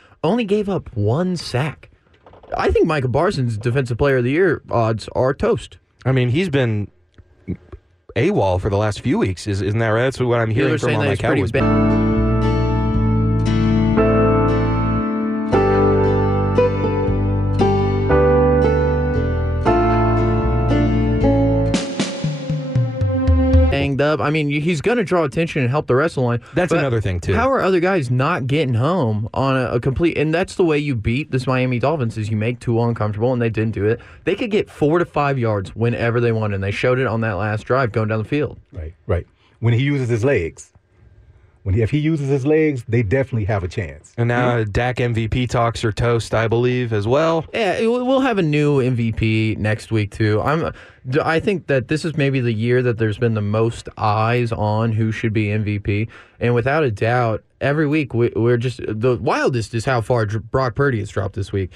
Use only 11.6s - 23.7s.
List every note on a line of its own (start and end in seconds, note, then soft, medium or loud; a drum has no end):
11.60 12.12 A1 medium
11.60 11.90 A2 medium
11.60 12.90 A2 soft
11.60 11.90 D3 medium
11.60 11.90 A3 medium
11.60 13.35 A3 medium
11.60 11.90 D4 medium
11.60 13.35 D4 soft
11.60 11.90 E4 medium
11.60 13.35 E4 soft
11.60 11.89 A4 medium
11.60 13.36 A4 medium
11.60 14.97 A4 medium
11.90 12.40 A3 soft
11.90 12.41 D4 soft
11.90 12.42 E4 soft
11.90 12.42 A4 soft
12.17 12.90 A#1 medium
12.42 13.46 A3 medium
12.42 13.46 D4 medium
12.42 13.46 E4 medium
12.42 13.47 A4 medium
12.94 13.93 A1 medium
13.46 14.49 A2 medium
13.46 14.53 D3 medium
13.46 14.48 A3 medium
13.46 14.49 D4 medium
13.46 14.49 E4 medium
13.46 14.50 A4 medium
13.97 14.97 A1 medium
13.97 15.44 A3 medium
13.97 14.04 C4 soft
13.97 15.45 E4 medium
13.97 15.45 A4 medium
14.04 15.48 D4 medium
14.48 15.52 A3 medium
14.48 15.52 D4 medium
14.48 15.53 E4 medium
14.48 15.53 A4 medium
15.52 17.04 G1 medium
15.52 17.04 G2 medium
15.52 16.04 G3 medium
15.52 17.49 B3 medium
15.52 16.04 B3 medium
15.52 17.49 D4 medium
15.52 16.04 D4 medium
15.52 16.04 G4 medium
15.52 17.49 G4 medium
15.52 16.02 A4 medium
15.52 17.50 A4 medium
16.03 16.55 D4 soft
16.03 16.55 G4 soft
16.03 16.55 A4 soft
16.55 17.58 B3 soft
16.55 17.59 D4 medium
16.55 17.59 G4 soft
16.55 17.60 A4 medium
16.55 16.65 B4 medium
16.84 17.60 A4 medium
17.08 18.07 G1 medium
17.59 18.62 G3 medium
17.59 18.60 B3 medium
17.59 18.62 D4 medium
17.59 18.62 G4 medium
17.59 18.64 A4 medium
18.09 19.10 D2 medium
18.09 19.58 B3 medium
18.09 19.58 D4 soft
18.09 19.58 G4 medium
18.09 19.58 B4 medium
18.62 19.14 B3 soft
18.62 19.14 D4 soft
18.62 19.14 G4 soft
18.62 19.12 A4 medium
19.14 19.63 E1 medium
19.14 19.65 D4 soft
19.14 19.66 G4 soft
19.14 19.66 A4 soft
19.65 20.40 A1 medium
19.65 20.17 A2 medium
19.65 21.17 A2 medium
19.65 20.18 D3 medium
19.65 21.63 D3 soft
19.65 21.62 A3 medium
19.65 20.18 A3 medium
19.65 20.17 D4 medium
19.65 21.63 F4 medium
19.65 20.17 F4 medium
19.65 20.16 A4 medium
19.65 21.63 A4 medium
19.65 swell medium
20.17 20.67 A3 soft
20.17 20.69 D4 soft
20.17 20.69 F4 soft
20.17 20.69 A4 soft
20.44 21.17 A#1 medium
20.69 21.21 A3 soft
20.69 21.21 D4 medium
20.69 21.20 F4 medium
20.69 21.19 A4 medium
21.21 21.69 A1 medium
21.21 21.74 A3 soft
21.21 23.25 C#4 medium
21.21 21.73 F4 soft
21.21 21.73 A4 soft
21.74 snare soft
22.00 snare soft
22.24 high tom medium
22.50 high tom soft
22.75 mid tom medium
23.01 mid tom medium
23.27 floor tom medium
23.53 floor tom medium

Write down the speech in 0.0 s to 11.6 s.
only gave up one sack. I think Micah Parsons' Defensive Player of the Year odds are toast. I mean he's been AWOL for the last few weeks. Is, isn't that right? That's what I'm People hearing are from saying all that my he's pretty Cowboys people.